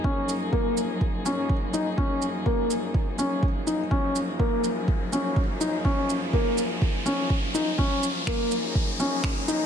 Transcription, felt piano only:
\new Staff \with { instrumentName = "Felt piano" } { \time 4/4 \key fis \major \tempo 4 = 124 cis'4 ais4 r8 cis'4 dis'8 | cis'4 ais4 r8 cis'4 dis'8 | cis'4 ais4 r8 cis'4 dis'8 | cis'4 ais4 r8 cis'4 dis'8 |
cis'4 ais4 r8 cis'4 dis'8 | }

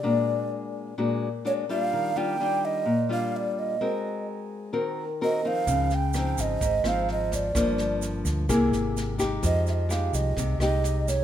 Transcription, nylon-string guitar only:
\new Staff \with { instrumentName = "Nylon-string guitar" } { \time 4/4 \key f \minor \tempo 4 = 128 << { <aes d' ges'>2 <aes d' ges'>8 r8 <aes d' ges'>8 <g d' f'>8~ | <g d' f'>8 <g d' f'>8 <g d' f'>4 r8 <g d' f'>4. | <c' ges' bes'>2 <c' ges' bes'>8 r8 <c' ges' bes'>8 <f c' ees'>8~ | <f c' ees'>8 r8 <f c' ees'>4 r8 <f c' ees'>4. |
<f bes d'>2 <bes e' gis'>4. <gis dis' g'>8~ | <gis dis' g'>4 <aes ees' g'>4. <aes ees' g'>4. | } \\ { bes,2 bes,2 | ees2 bes,2 | aes2 ees2 | des2 aes,2 |
g,2 c2 | f2 c2 | } >> }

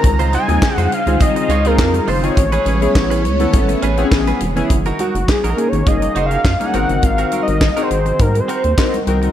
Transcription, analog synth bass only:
\new Staff \with { instrumentName = "Analog synth bass" } { \clef bass \time 4/4 \key ges \lydian \tempo 4 = 103 des,8. ees,16 r16 f,16 r16 des,16 r8 des,8 f,8 ges,,8 | a,,8 a,,8 a,,8 cis,8 gis,,8 a,,8 a,,8 e,,8 | ges,,8 r16 ges,,16 r16 bes,,16 r16 aes,,16 ges,,8 ges,,8 ges,16 r16 aes,,16 ges,,16 | aes,,8 r16 aes,,8 r16 aes,,8 aes,8 r16 ees,16 r8 c,8 | }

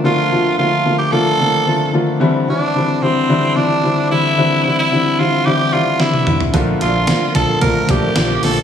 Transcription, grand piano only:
\new Staff \with { instrumentName = "Grand piano" } { \clef bass \time 4/4 \key c \mixolydian \tempo 4 = 111 <d f a bes f'>8 <d f a bes f'>8 <d f a bes f'>8 <d f a bes f'>8 <d f a bes f'>8 <d f a bes f'>8 <d f a bes f'>8 <d f a bes f'>8 | <d e g c' e'>8 <d e g c' e'>8 <d e g c' e'>8 <d e g c' e'>8 <d e g c' e'>8 <d e g c' e'>8 <d e g c' e'>8 <d e g c' e'>8 | <d e g c' e'>8 <d e g c' e'>8 <d e g c' e'>8 <d e g c' e'>8 <d e g c' e'>8 <d e g c' e'>8 <d e g c' e'>8 <d e g c' e'>8 | <d f a bes f'>8 <d f a bes f'>8 <d f a bes f'>8 <d f a bes f'>8 <d f a bes f'>8 <d f a bes g'>8 <d f a bes f'>8 <d f a bes f'>8 | }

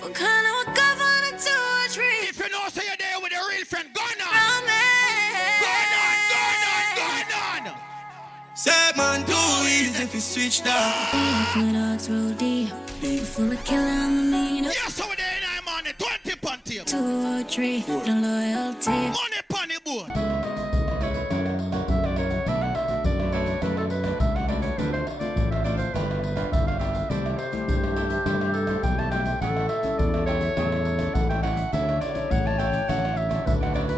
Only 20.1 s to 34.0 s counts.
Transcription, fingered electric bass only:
\new Staff \with { instrumentName = "Fingered electric bass" } { \clef bass \time 4/4 \key d \major \tempo 4 = 104 cis,8 r8 cis,4 fis,4 fis,4 | b,,8 r8 fis,4 fis,4 cis,4 | d,8 r8 a,,4 g,,4 g,,4 | c,8 r8 g,4 g,4 b,,4 |
a,,8 r8 e,4 e,4 a,,4 | d,8 r8 a,,4 a,,4 d,4 | }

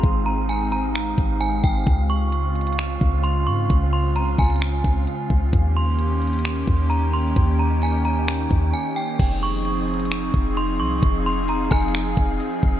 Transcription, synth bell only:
\new Staff \with { instrumentName = "Synth bell" } { \time 4/4 \key f \minor \tempo 4 = 131 r8 bes''8 aes''8 bes''4. aes''8 g''8 | r8 des'''2~ des'''8 c'''8 des'''8 | r8 c'''8 bes''8 aes''2~ aes''8 | r8 c'''2~ c'''8 bes''8 c'''8 |
r8 bes''8 aes''8 bes''4. aes''8 g''8 | r8 des'''2~ des'''8 c'''8 des'''8 | r8 c'''8 bes''8 aes''2~ aes''8 | }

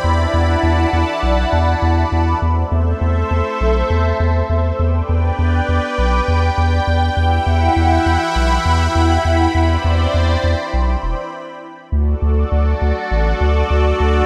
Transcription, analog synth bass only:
\new Staff \with { instrumentName = "Analog synth bass" } { \clef bass \time 4/4 \key d \mixolydian \tempo 4 = 101 e,8 e,8 e,8 e,8 b,,8 e,8 e,8 e,8 | e,8 e,8 e,8 e,8 b,,8 e,8 e,8 e,8 | e,8 e,8 e,8 e,8 b,,8 e,8 e,8 e,8 | e,8 e,8 e,8 e,8 b,,8 e,8 e,8 e,8 |
e,8 e,8 e,8 e,8 b,,8 e,,8 r4 | d,8 d,8 d,8 d,8 a,,8 d,8 d,8 d,8 | }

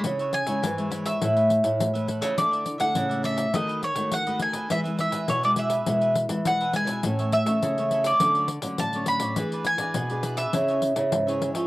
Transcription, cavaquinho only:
\new Staff \with { instrumentName = "Cavaquinho" } { \time 4/4 \key a \major \tempo 4 = 103 <e' b' cis'' e''>16 <b' cis'' e''>16 r16 <b' cis'' e''>16 <e' b' cis'' e''>16 <b' cis'' e''>16 <e' b' cis'' e''>16 <b' cis'' e''>16 <e' a' b' e''>16 <a' b' e''>16 r8. <a' b' e''>16 <e' a' b' e''>16 <a' b' e''>16 | <d' a' e''>16 <a' d'' e''>16 r16 <a' d'' e''>16 <d' a' d'' e''>16 <a' d'' e''>16 <d' a' d'' e''>16 <a' d'' e''>16 <dis' a' b' dis''>16 <a' b' dis''>16 r8. <a' b' dis''>16 <dis' a' b' dis''>16 <a' b' dis''>16 | <e' gis' b' e''>16 <gis' b' e''>16 r16 <gis' b' e''>16 <e' gis' b' e''>16 <gis' b' e''>16 <e' gis' b' e''>16 <gis' b' e''>16 <e' gis' b' e''>16 <gis' b' e''>16 r8. <gis' b' e''>16 <e' gis' b' e''>16 <gis' b' e''>16 | <e' a' cis'' e''>16 <a' cis'' e''>16 r16 <a' cis'' e''>16 <e' a' cis'' e''>16 <a' cis'' e''>16 <e' a' cis'' e''>16 <a' cis'' e''>16 <fis' a' cis'' d''>16 <a' cis'' d''>16 r8. <a' cis'' d''>16 <fis' a' cis'' d''>16 <a' cis'' d''>16 |
<e' gis' b' d''>16 <gis' b' d''>16 r16 <gis' b' d''>16 <e' gis' b' d''>16 <gis' b' d''>16 <e' gis' b' d''>16 <gis' b' d''>16 <e' gis' cis'' e''>16 <gis' cis'' e''>16 r8. <gis' cis'' e''>16 <e' gis' cis'' e''>16 <gis' cis'' e''>16 | }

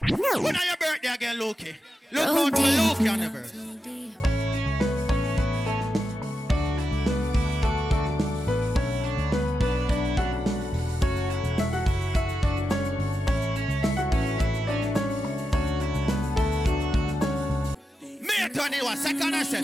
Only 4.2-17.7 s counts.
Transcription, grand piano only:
<<
  \new Staff \with { instrumentName = "Grand piano" } { \time 4/4 \key d \major \tempo 4 = 106 <cis' cis''>4 <b b'>8 cis''8 <b b'>8 <a a'>4 r8 | d''4 <b b'>4 <a a'>8 a'4 <b b'>8 | <cis' cis''>4 <b b'>8 <b b'>8 <d' d''>8 <fis' fis''>4 r8 | cis''4 <e' e''>16 <fis' fis''>8. <e' e''>8 <d' d''>8 <cis' cis''>8. r16 |
<cis' cis''>4 <e' e''>16 <fis' fis''>8. <e' e''>8 <d' d''>8 <cis' cis''>8. r16 | <cis' cis''>4 <b b'>8 <a a'>4. <cis' cis''>8. r16 | }
  \new Staff \with { instrumentName = "Grand piano" } { \time 4/4 \key d \major r4. <e a cis'>2~ <e a cis'>8 | <fis a d'>4. r4 <fis a d'>8 r4 | <d a>4. r4 <d a cis'>8 r4 | <fis a cis'>4. r2 r8 |
r4. <e a cis'>4. r4 | <fis a d'>4. r8 <fis a d'>8 r4. | }
>>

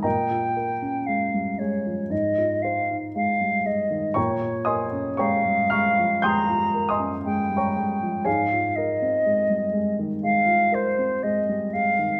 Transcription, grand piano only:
<<
  \new Staff \with { instrumentName = "Grand piano" } { \time 4/4 \key aes \major \tempo 4 = 59 <bes' ees'' g'' bes''>2.~ <bes' ees'' g'' bes''>8 r8 | <des'' g'' bes'' des'''>8 <ees'' aes'' c''' ees'''>8 <des'' g'' bes'' des'''>8 <f'' bes'' des''' f'''>8 \tuplet 3/2 { <g'' c''' ees''' g'''>4 <ees'' aes'' c''' ees'''>8~ <ees'' aes'' c''' ees'''>8 <des'' g'' bes'' des'''>4 } | <aes' des'' f'' aes''>2.~ <aes' des'' f'' aes''>8 r8 | }
  \new Staff \with { instrumentName = "Grand piano" } { \clef bass \time 4/4 \key aes \major bes,16 f'16 bes'16 des'16 aes16 g16 aes16 f16 aes,16 f'16 c''16 ees'16 aes16 g16 aes16 ees16 | bes,16 f'16 bes'16 des'16 aes16 g16 aes16 f16 aes16 f'16 bes'16 des'16 aes16 g16 aes16 f16 | aes,16 f'16 bes'16 c'16 aes16 g16 aes16 ees16 aes16 f'16 bes'16 c'16 aes16 g16 aes16 ees16 | }
>>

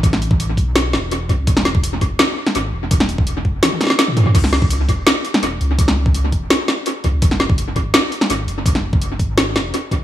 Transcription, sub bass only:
\new Staff \with { instrumentName = "Sub bass" } { \clef bass \time 4/4 \key fis \dorian \tempo 4 = 167 a,,4. b,,4 e,,4 cis,8 | e,,4. fis,,8 r4 gis,,8 e,,8~ | e,,4. fis,,8 r2 | cis,4. dis,,8 r4 e,,8 cis,8~ |
cis,4. dis,,8 r4. cis,16 cis,16 | fis,,4. gis,,8 r4 gis,,8 fis,,8~ | fis,,4. gis,,4 e,,8 r4 | }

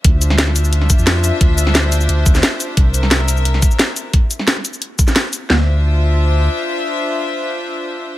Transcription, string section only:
\new Staff \with { instrumentName = "String section" } { \time 4/4 \key d \minor \tempo 4 = 176 << { <f' e''>1~ | <f' e''>1 | <bes' e''>1 | r1 |
<d' f' c'' e''>1~ | <d' f' c'' e''>1 | } \\ { <d' c''>1~ | <d' c''>1~ | <d' c''>1 | r1 |
r1 | r1 | } >> }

